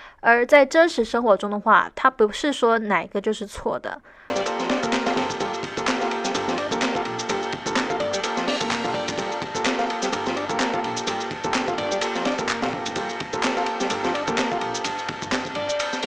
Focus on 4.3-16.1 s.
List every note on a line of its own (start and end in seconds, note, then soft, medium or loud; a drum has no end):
4.30 4.43 A#3 medium
4.30 16.06 A#3 medium
4.30 4.43 F4 medium
4.30 4.43 G4 medium
4.30 16.06 G4 medium
4.30 4.43 A4 medium
4.30 16.06 F5 medium
4.30 5.39 C6 medium
4.35 4.42 G3 loud
4.35 4.42 D5 medium
4.35 snare soft
4.35 shaker medium
4.46 4.63 A#3 medium
4.46 4.63 F4 medium
4.46 4.63 G4 medium
4.46 4.63 A4 loud
4.46 ride medium
4.46 shaker medium
4.59 4.68 F3 medium
4.59 snare soft
4.59 shaker soft
4.69 4.78 D4 loud
4.69 snare loud
4.69 ride medium
4.83 4.91 A#3 medium
4.83 5.05 A#3 loud
4.83 4.91 F4 medium
4.83 4.91 G4 medium
4.83 4.91 A4 loud
4.83 kick medium
4.83 shaker medium
4.93 snare loud
4.93 clap loud
4.93 ride medium
4.93 shaker medium
5.06 5.15 A#3 medium
5.06 5.13 F4 loud
5.06 5.15 F4 medium
5.06 5.15 G4 medium
5.06 5.15 A4 loud
5.06 snare loud
5.06 ride medium
5.06 shaker soft
5.16 5.27 G1 medium
5.16 5.33 A#3 medium
5.16 5.33 F4 medium
5.16 5.33 G4 medium
5.16 5.33 A4 medium
5.16 snare loud
5.16 ride medium
5.30 kick medium
5.30 shaker medium
5.40 5.53 G3 medium
5.40 5.57 A#3 medium
5.40 5.57 F4 medium
5.40 5.57 G4 medium
5.40 5.57 A4 medium
5.40 12.95 A5 medium
5.40 kick loud
5.40 ride medium
5.40 shaker medium
5.54 shaker soft
5.63 kick medium
5.63 ride medium
5.77 5.98 A#3 medium
5.77 5.98 F4 medium
5.77 5.98 G4 medium
5.77 5.98 A4 loud
5.77 kick medium
5.77 shaker medium
5.87 snare loud
5.87 clap loud
5.87 ride medium
5.87 shaker medium
6.01 6.32 A#3 medium
6.01 6.07 F4 loud
6.01 6.32 F4 medium
6.01 6.32 G4 medium
6.01 6.32 A4 medium
6.01 snare soft
6.01 shaker soft
6.11 ride medium
6.24 6.31 G3 loud
6.24 snare soft
6.24 shaker medium
6.35 6.67 G1 loud
6.35 6.51 A#3 medium
6.35 6.51 F4 medium
6.35 6.51 G4 medium
6.35 6.51 A4 loud
6.35 ride medium
6.35 shaker medium
6.48 6.57 F3 medium
6.48 snare medium
6.48 shaker soft
6.58 6.67 D4 loud
6.58 ride medium
6.71 6.80 G2 medium
6.71 6.80 A#3 loud
6.71 6.94 A#3 loud
6.71 6.80 F4 medium
6.71 6.80 G4 medium
6.71 6.80 A4 loud
6.71 kick medium
6.71 shaker medium
6.82 snare loud
6.82 clap loud
6.82 ride medium
6.82 shaker medium
6.95 7.27 A#3 medium
6.95 7.27 F4 medium
6.95 7.02 F4 loud
6.95 7.27 G4 medium
6.95 7.27 A4 loud
6.95 kick medium
6.95 shaker soft
7.05 7.16 A#1 medium
7.05 ride medium
7.19 shaker medium
7.29 7.40 G1 medium
7.29 7.42 G3 medium
7.29 7.46 A#3 medium
7.29 7.46 F4 medium
7.29 7.46 G4 medium
7.29 7.46 A4 medium
7.29 ride medium
7.29 shaker medium
7.43 shaker soft
7.52 kick medium
7.52 ride medium
7.66 7.96 G1 medium
7.66 7.87 A#3 medium
7.66 7.87 F4 medium
7.66 7.87 G4 medium
7.66 7.87 A4 loud
7.66 kick medium
7.66 shaker medium
7.76 snare loud
7.76 clap loud
7.76 ride medium
7.76 shaker medium
7.90 8.21 A#3 medium
7.90 7.96 F4 loud
7.90 8.21 F4 medium
7.90 8.21 G4 medium
7.90 8.21 A4 medium
7.90 kick medium
7.90 shaker soft
8.00 8.11 G1 medium
8.00 8.09 D5 medium
8.00 ride medium
8.13 8.20 G3 loud
8.13 8.20 D5 medium
8.13 shaker medium
8.23 8.40 A#3 medium
8.23 8.40 F4 medium
8.23 8.40 G4 medium
8.23 8.40 A4 loud
8.23 ride medium
8.23 shaker medium
8.37 8.46 F3 medium
8.37 snare soft
8.37 shaker soft
8.47 8.56 D4 loud
8.47 snare medium
8.47 open hi-hat medium
8.61 8.84 F1 medium
8.61 8.69 A#3 loud
8.61 8.83 A#3 loud
8.61 8.69 F4 medium
8.61 8.69 G4 medium
8.61 8.69 A4 loud
8.61 kick loud
8.61 shaker medium
8.71 kick loud
8.71 clap loud
8.71 ride medium
8.71 shaker medium
8.84 8.96 A#1 medium
8.84 9.16 A#3 medium
8.84 9.16 F4 medium
8.84 8.91 F4 loud
8.84 9.16 G4 medium
8.84 9.16 A4 loud
8.84 shaker soft
8.94 9.10 G2 medium
8.94 9.42 D5 medium
8.94 kick medium
8.94 ride medium
9.08 9.16 F1 loud
9.08 kick loud
9.08 ride medium
9.08 shaker medium
9.18 9.31 G3 medium
9.18 9.35 A#3 medium
9.18 9.35 F4 medium
9.18 9.35 G4 medium
9.18 9.35 A4 medium
9.18 kick loud
9.18 ride medium
9.18 shaker medium
9.32 shaker soft
9.42 kick loud
9.42 ride medium
9.55 9.76 A#3 medium
9.55 9.76 F4 medium
9.55 9.76 G4 medium
9.55 9.76 A4 loud
9.55 kick medium
9.55 shaker medium
9.65 snare loud
9.65 clap loud
9.65 ride medium
9.65 shaker medium
9.79 10.10 A#3 medium
9.79 10.10 F4 medium
9.79 9.85 F4 loud
9.79 10.10 G4 medium
9.79 10.10 A4 medium
9.79 snare soft
9.79 shaker soft
9.90 ride medium
10.02 10.09 G3 loud
10.02 snare soft
10.02 shaker medium
10.12 10.45 G1 loud
10.12 10.29 A#3 medium
10.12 10.29 F4 medium
10.12 10.29 G4 medium
10.12 10.29 A4 loud
10.12 ride loud
10.12 shaker medium
10.26 10.35 F3 medium
10.26 snare medium
10.26 shaker soft
10.36 10.45 D4 loud
10.36 ride medium
10.49 10.58 G2 medium
10.49 10.58 A#3 loud
10.49 10.72 A#3 loud
10.49 10.58 F4 medium
10.49 10.58 G4 medium
10.49 10.58 A4 loud
10.49 kick medium
10.49 shaker medium
10.60 snare loud
10.60 clap loud
10.60 ride medium
10.60 shaker medium
10.73 11.05 A#3 medium
10.73 11.05 F4 medium
10.73 10.80 F4 loud
10.73 11.05 G4 medium
10.73 11.05 A4 loud
10.73 kick medium
10.73 shaker soft
10.83 10.94 A#1 medium
10.83 ride medium
10.97 shaker medium
11.07 11.18 G1 medium
11.07 11.20 G3 medium
11.07 11.24 A#3 medium
11.07 11.24 F4 medium
11.07 11.24 G4 medium
11.07 11.24 A4 medium
11.07 ride medium
11.07 shaker medium
11.20 shaker soft
11.31 kick loud
11.31 ride medium
11.44 11.75 G1 medium
11.44 11.65 A#3 medium
11.44 11.65 F4 medium
11.44 11.65 G4 medium
11.44 11.65 A4 loud
11.44 kick medium
11.44 shaker medium
11.54 snare loud
11.54 clap loud
11.54 ride medium
11.54 shaker medium
11.68 11.99 A#3 medium
11.68 11.74 F4 loud
11.68 11.99 F4 medium
11.68 11.99 G4 medium
11.68 11.99 A4 medium
11.68 kick medium
11.68 shaker soft
11.78 11.89 G1 medium
11.78 11.87 D5 medium
11.78 ride medium
11.91 11.98 G3 loud
11.91 11.98 D5 medium
11.91 shaker medium
12.01 12.18 A#3 medium
12.01 12.18 F4 medium
12.01 12.18 G4 medium
12.01 12.18 A4 loud
12.01 ride medium
12.01 shaker medium
12.15 12.24 F3 medium
12.15 snare soft
12.15 shaker soft
12.25 12.34 D4 loud
12.25 snare loud
12.25 ride medium
12.39 12.62 F1 medium
12.39 12.47 A#3 loud
12.39 12.61 A#3 loud
12.39 12.47 F4 medium
12.39 12.47 G4 medium
12.39 12.47 A4 loud
12.39 kick medium
12.39 shaker medium
12.49 clap loud
12.49 ride medium
12.49 shaker medium
12.62 12.75 A#1 medium
12.62 12.94 A#3 medium
12.62 12.94 F4 medium
12.62 12.69 F4 loud
12.62 12.94 G4 medium
12.62 12.94 A4 loud
12.62 snare loud
12.62 ride medium
12.62 shaker soft
12.73 12.87 G2 medium
12.73 kick medium
12.86 12.94 F1 medium
12.86 ride medium
12.86 shaker medium
12.96 13.09 G3 medium
12.96 13.13 A#3 medium
12.96 13.13 F4 medium
12.96 13.13 G4 medium
12.96 13.13 A4 medium
12.96 16.06 A5 medium
12.96 kick loud
12.96 ride medium
12.96 shaker medium
13.09 shaker soft
13.20 kick loud
13.20 ride medium
13.33 13.54 A#3 medium
13.33 13.54 F4 medium
13.33 13.54 G4 medium
13.33 13.54 A4 loud
13.33 kick medium
13.33 shaker medium
13.43 snare loud
13.43 clap loud
13.43 ride loud
13.43 shaker medium
13.56 13.88 A#3 medium
13.56 13.63 F4 loud
13.56 13.88 F4 medium
13.56 13.88 G4 medium
13.56 13.88 A4 medium
13.56 snare soft
13.56 shaker soft
13.66 ride medium
13.80 13.87 G3 loud
13.80 snare soft
13.80 shaker medium
13.90 14.23 G1 loud
13.90 14.07 A#3 medium
13.90 14.07 F4 medium
13.90 14.07 G4 medium
13.90 14.07 A4 loud
13.90 ride loud
13.90 shaker medium
14.04 14.13 F3 medium
14.04 snare medium
14.04 shaker soft
14.14 14.23 D4 loud
14.14 ride medium
14.28 14.36 G2 loud
14.28 14.36 A#3 loud
14.28 14.50 A#3 loud
14.28 14.36 F4 medium
14.28 14.36 G4 medium
14.28 14.36 A4 loud
14.28 kick medium
14.28 shaker medium
14.38 snare loud
14.38 clap loud
14.38 ride medium
14.38 shaker soft
14.51 14.83 A#3 medium
14.51 14.83 F4 medium
14.51 14.58 F4 loud
14.51 14.83 G4 medium
14.51 14.83 A4 loud
14.51 kick loud
14.51 shaker soft
14.61 14.72 A#1 medium
14.61 ride medium
14.75 shaker medium
14.84 14.96 G1 medium
14.84 ride medium
14.84 shaker medium
14.99 shaker soft
15.08 kick loud
15.08 ride medium
15.22 15.53 G1 medium
15.22 kick medium
15.22 shaker medium
15.32 snare loud
15.32 clap loud
15.32 ride loud
15.32 shaker medium
15.45 kick loud
15.45 shaker soft
15.55 15.67 G1 medium
15.55 15.64 D5 medium
15.55 ride medium
15.69 15.76 D5 medium
15.69 shaker medium
15.79 ride loud
15.79 shaker medium
15.93 snare soft
15.93 shaker soft
16.03 open hi-hat medium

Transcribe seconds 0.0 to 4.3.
而在真实生活中的话，它不是说哪个就是错的，